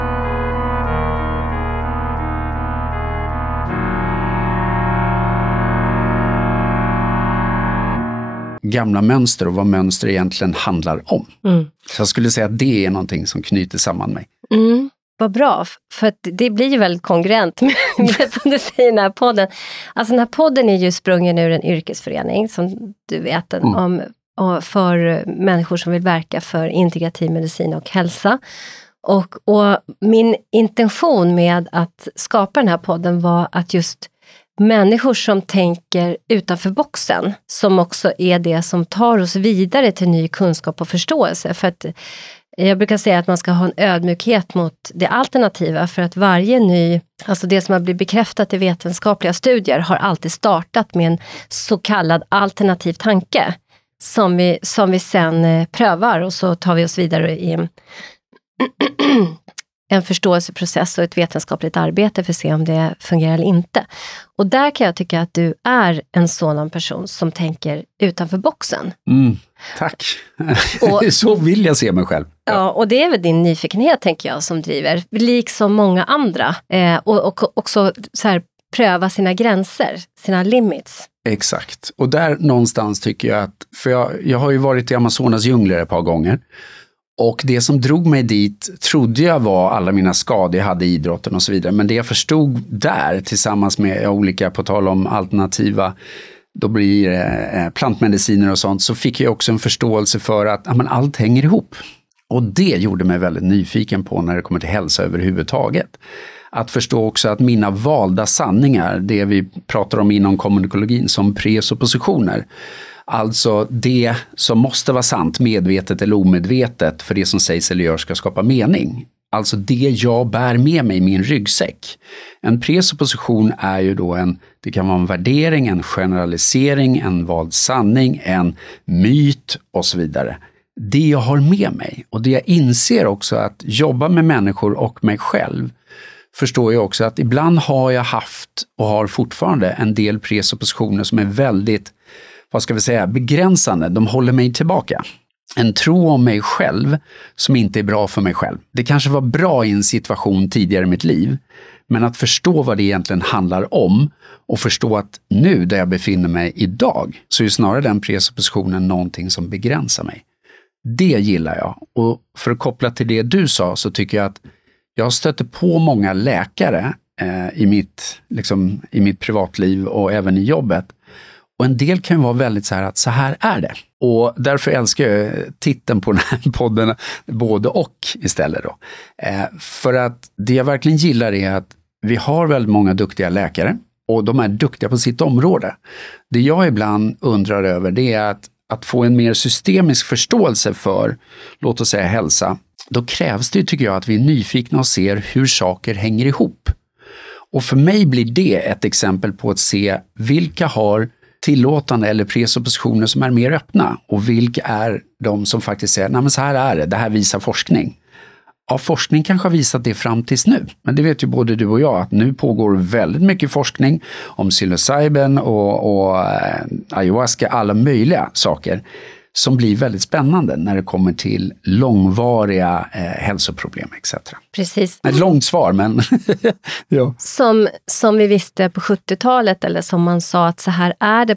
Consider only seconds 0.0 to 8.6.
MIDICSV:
0, 0, Header, 1, 2, 480
1, 0, Start_track
1, 0, Key_signature, -6, "minor"
1, 0, Tempo, 1250000
1, 324, Tempo, 1333333
1, 804, Tempo, 1500000
1, 1283, Time_signature, 4, 2, 24, 8
1, 2853, End_track
2, 0, Start_track
2, 0, Title_t, "Pipe organ"
2, 0, Program_c, 0, 19
2, 0, Note_on_c, 0, 27, 70
2, 0, Note_on_c, 0, 39, 70
2, 0, Note_on_c, 0, 59, 51
2, 0, Note_on_c, 0, 71, 106
2, 72, Note_off_c, 0, 59, 0
2, 87, Note_on_c, 0, 68, 57
2, 192, Note_off_c, 0, 68, 0
2, 205, Note_on_c, 0, 59, 53
2, 310, Note_off_c, 0, 71, 0
2, 312, Note_off_c, 0, 59, 0
2, 326, Note_on_c, 0, 70, 79
2, 328, Note_on_c, 0, 51, 49
2, 429, Note_off_c, 0, 51, 0
2, 440, Note_on_c, 0, 63, 49
2, 524, Note_off_c, 0, 70, 0
2, 545, Note_off_c, 0, 63, 0
2, 560, Note_on_c, 0, 68, 54
2, 667, Note_off_c, 0, 68, 0
2, 678, Note_on_c, 0, 59, 47
2, 790, Note_off_c, 0, 59, 0
2, 803, Note_on_c, 0, 63, 49
2, 906, Note_off_c, 0, 63, 0
2, 918, Note_on_c, 0, 59, 46
2, 1026, Note_off_c, 0, 59, 0
2, 1039, Note_on_c, 0, 68, 49
2, 1149, Note_off_c, 0, 68, 0
2, 1164, Note_on_c, 0, 59, 46
2, 1266, Note_off_c, 0, 59, 0
2, 1271, Note_off_c, 0, 27, 0
2, 1271, Note_off_c, 0, 39, 0
2, 1282, Note_on_c, 0, 27, 57
2, 1282, Note_on_c, 0, 39, 54
2, 1283, Note_on_c, 0, 46, 44
2, 1283, Note_on_c, 0, 58, 46
2, 1284, Note_on_c, 0, 54, 44
2, 1284, Note_on_c, 0, 63, 45
2, 1285, Note_on_c, 0, 66, 62
2, 2650, Note_off_c, 0, 27, 0
2, 2650, Note_off_c, 0, 39, 0
2, 2651, Note_off_c, 0, 46, 0
2, 2652, Note_off_c, 0, 54, 0
2, 2652, Note_off_c, 0, 58, 0
2, 2652, Note_off_c, 0, 63, 0
2, 2653, Note_off_c, 0, 66, 0
2, 2853, End_track
0, 0, End_of_file